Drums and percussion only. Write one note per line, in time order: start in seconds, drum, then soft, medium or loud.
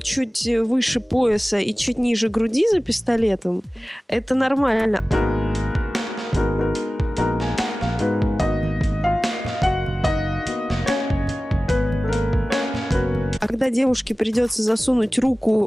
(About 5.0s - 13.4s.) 5.11 kick loud
5.11 closed hi-hat medium
5.55 closed hi-hat medium
5.75 kick medium
5.95 snare loud
5.95 closed hi-hat medium
6.18 snare soft
6.33 kick medium
6.33 closed hi-hat medium
6.75 closed hi-hat medium
7.00 kick medium
7.17 closed hi-hat medium
7.40 snare soft
7.58 snare loud
7.58 closed hi-hat medium
7.81 snare soft
7.99 closed hi-hat soft
8.22 kick medium
8.40 kick loud
8.40 closed hi-hat medium
8.63 muted conga soft
8.63 high conga medium
8.81 kick loud
8.81 closed hi-hat medium
9.22 snare loud
9.22 closed hi-hat medium
9.22 muted conga soft
9.45 snare soft
9.45 muted conga soft
9.45 low conga medium
9.62 kick medium
9.62 closed hi-hat medium
9.86 high conga medium
9.86 low conga medium
10.04 kick medium
10.04 closed hi-hat medium
10.04 muted conga soft
10.04 high conga medium
10.46 closed hi-hat medium
10.46 high conga soft
10.70 snare soft
10.87 snare loud
10.87 closed hi-hat medium
10.87 muted conga soft
11.10 kick medium
11.27 closed hi-hat medium
11.27 high conga medium
11.27 low conga medium
11.51 kick medium
11.69 kick loud
11.69 closed hi-hat medium
11.92 muted conga soft
11.92 high conga medium
12.13 closed hi-hat medium
12.33 kick medium
12.52 snare loud
12.52 closed hi-hat medium
12.74 snare soft
12.74 muted conga soft
12.74 low conga medium
12.91 kick medium
12.91 closed hi-hat medium
13.15 high conga medium
13.15 low conga medium
13.33 closed hi-hat medium
13.33 muted conga soft
13.33 high conga medium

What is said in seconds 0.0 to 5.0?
чуть выше пояса и чуть ниже груди за пистолетом, это нормально.